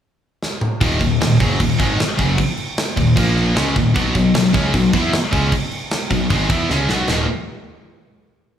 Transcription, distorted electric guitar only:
0.81 D#2 A#2 D#3
1.00 D#2 A#2
1.20 D#2 A#2
1.40 F#2 C#3 F#3
1.59 D#2 A#2
1.79 G#2 D#3 G#3
1.99 muted distorted electric guitar stroke
2.18 F#2 C#3 F#3
2.97 D#2 A#2
3.16 A#2 F3 A#3
3.55 C#3 G#3 C#4
3.76 D#2 A#2
3.94 B2 F#3 B3
4.16 B2 F#3
4.34 B2 F#3
4.53 C#3 G#3 C#4
4.75 B2 F#3
4.93 E3 B3 E4
5.14 muted distorted electric guitar stroke
5.32 C#3 G#3 C#4
6.11 B2 F#3
6.30 G#2 D#3 G#3
6.50 E3 B3 E4
6.70 C#3 G#3 C#4
6.89 B2 F#3 B3
7.08 D#2 A#2 D#3

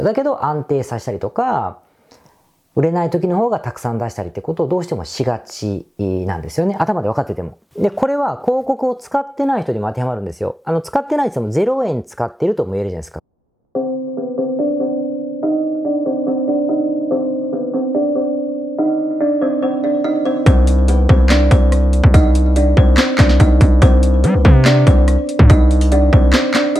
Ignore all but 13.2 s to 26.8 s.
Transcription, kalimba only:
13.75 C4 C5
14.17 B3 B4
14.38 C4 C5
14.59 D4 D5
14.80 C4 C5
15.43 D#4 D#5
15.85 D4 D5
16.06 C4 C5
16.27 C4 C5
16.48 D4 D5
16.69 D#4 D#5
17.11 C4 C5
17.53 B3 B4
17.74 C4 C5
17.95 D4 D5
18.16 C4 C5
18.78 D#4 D#5
19.21 D4 D5
19.42 C4 C5
19.63 C4 C5
19.84 D4 D5
20.04 D#4 D#5
20.25 C4 C5
20.46 C4 C5
20.89 B3 B4
21.09 C4 C5
21.30 D4 D5
21.51 C4 C5
22.14 D#4 D#5
22.56 D4 D5
22.77 C4 C5
22.98 C4 C5
23.19 D4 D5
23.40 D#4 D#5
23.82 C4 C5
24.24 B3 B4
24.45 C4 C5
24.66 D4 D5
24.87 C4 C5
25.50 D#4 D#5
25.92 D4 D5
26.13 C4 C5
26.34 C4 C5
26.55 D4 D5
26.76 D#4 D#5

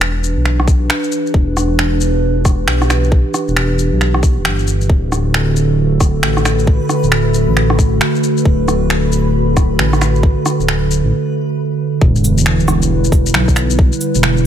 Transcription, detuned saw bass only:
Already playing: E1
0.37 B1
1.34 E1
2.68 B1
3.48 E1
3.92 B1
4.37 D1
4.46 G1
4.89 D1
6.23 A1
7.03 D1
7.48 A1
8.46 D1
9.79 A1
10.59 D1
11.04 A1
12.01 E1
13.35 B1
14.15 E1

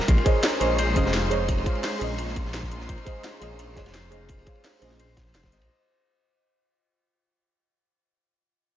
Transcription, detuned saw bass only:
0.08 A#1
0.61 A#1
0.96 F1
2.01 A#1
2.36 A#1
2.89 A#1
3.42 A#1
3.77 F1
4.82 A#1
5.17 A#1
5.35 F1
5.52 G#1
5.61 A#1

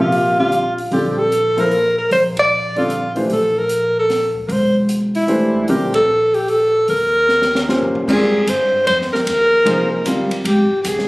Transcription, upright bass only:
Already playing: A#1
0.91 A#1
2.11 A#1
3.30 A#1
4.48 E1
5.69 A#1
6.88 D#2
7.94 muted upright bass stroke
8.08 G#2
8.47 G2
8.86 F2
9.26 D#2
9.65 C2
10.05 G1
10.31 muted upright bass stroke
10.44 G#1
10.71 muted upright bass stroke
10.85 C2
10.98 G#1

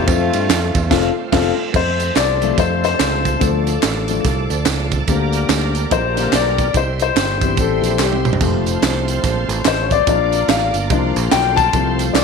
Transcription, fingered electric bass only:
0.08 F2
0.34 G2
0.49 F2
0.75 E2
0.91 F1
1.33 F1
1.74 F2
2.16 C2
2.58 F2
3.00 C#2
3.41 D2
3.83 A1
4.24 C2
4.50 D2
4.66 C#2
5.07 D2
5.49 D2
5.92 A#1
6.32 B1
6.74 C2
7.16 G1
7.57 A1
7.82 A#1
7.99 C2
8.41 F1
8.82 C2
9.24 A#1
9.48 A1
9.65 A1
10.07 A#1
10.48 A1
10.74 G1
10.90 C2
11.16 A#1
11.32 B1
11.73 C2
12.14 C2

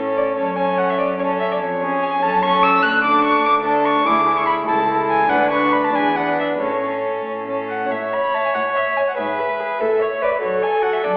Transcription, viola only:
Already playing: C#4
0.38 C#4
0.57 C#4
1.19 C#4
1.81 C#4
2.22 C#4
2.43 C#4
3.04 D4
3.65 D4
4.06 E4
4.26 E4
4.67 E4
4.88 E4
5.30 D4
5.52 D4
5.94 D4
6.15 D4
6.60 C#4
6.80 C#4
7.47 C#4
7.91 C#5
9.17 B4
9.80 A4
10.02 C#5
10.22 B4
10.43 A4

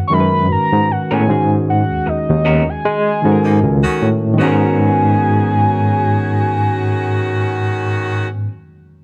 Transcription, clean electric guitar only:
1.11 B3 C#4 F#4 A#4
2.06 muted clean electric guitar stroke
2.45 B3 C#4 F#4 A#4
4.38 B3 C#4 F#4
4.44 A#4

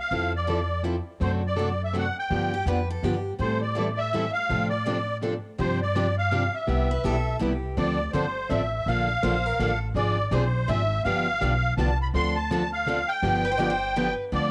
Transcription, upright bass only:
0.11 F2
1.21 F#2
2.31 G2
2.66 F2
3.03 G2
3.39 A2
4.50 A2
5.59 G2
6.68 C2
7.04 B1
7.42 C2
7.77 D2
8.14 G1
8.50 A1
8.86 A#1
9.23 A#1
9.59 A1
9.95 G#1
10.31 B1
10.68 G#1
11.05 G1
11.41 B1
11.77 C2
12.14 D2
13.22 G1
14.32 D2

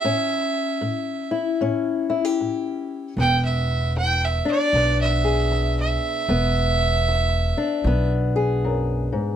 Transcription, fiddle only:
Already playing: E5
3.20 G5
3.45 E5
3.97 G5
4.24 E5
4.50 D5
5.01 E5
5.80 E5

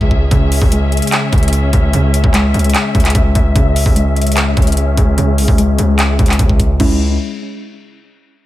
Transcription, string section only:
Already playing: C#4 G#4 E5
0.31 C#4 E5
3.56 C#4 G#4
6.80 C#3 G#3 E4

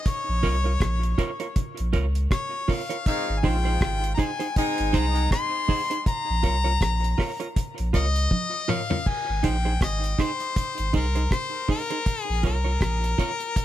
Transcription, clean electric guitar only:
0.43 F4 A#4 C#5
0.64 F4 A#4 C#5
1.18 F4 A#4 C#5
1.40 F4 A#4 C#5
1.93 F4 A#4 C#5
2.68 F4 A#4 C#5
2.89 F4 A#4 C#5
3.43 D#4 G#4 C5
3.65 D#4 G#4 C5
4.18 D#4 G#4 C5
4.39 D#4 G#4 C5
4.93 D#4 G#4 C5
5.68 D#4 G#4 C5
5.90 D#4 G#4 C5
6.43 F4 A#4 C#5
6.64 F4 A#4 C#5
7.18 F4 A#4 C#5
7.40 F4 A#4 C#5
7.93 F4 A#4 C#5
8.68 F4 A#4 C#5
8.90 F4 A#4 C#5
9.43 D#4 G#4 C5
9.65 D#4 G#4 C5
10.18 D#4 G#4 C5
10.93 D#4 G#4 C5
11.15 D#4 G#4 C5
11.68 D#4 G#4 C5
11.90 D#4 G#4 C5
12.43 F4 A#4 C#5
12.64 F4 A#4 C#5
13.18 F4 A#4 C#5

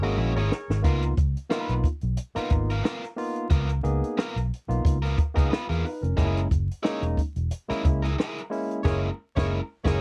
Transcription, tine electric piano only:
0.02 G#3 A#3 C#4 F#4
0.82 A#3 B3 D#4 F4
1.49 A#3 B3 D#4 F4
2.35 A#3 B3 D#4 F4
3.16 A#3 B3 D#4 F4
3.83 A#3 B3 D#4 G#4
4.68 A#3 B3 D#4 F4
5.34 A#3 B3 D#4 G#4
5.69 B3 G#4
5.84 D#4 B4
6.02 C#4 A#4
6.16 G#3 A#3 C#4 E4
6.83 G#3 A#3 C#4 D#4
7.69 G#3 A#3 C#4 E4
8.50 G#3 A#3 C#4 E4
8.84 G#3 A#3 C#4 E4
9.36 G#3 A#3 C#4 E4
9.84 G#3 A#3 C#4 F#4

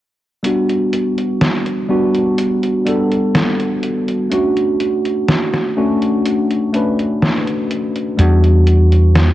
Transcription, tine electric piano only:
0.43 G3 B3 D4 F#4
1.89 G3 B3 D4 F#4
2.85 G3 B3 D4 A4
4.30 A3 C#4 D4 F#4
5.77 A3 C#4 D4 F#4
6.73 A3 C#4 D4 B4
8.18 G3 B3 D4 F#4

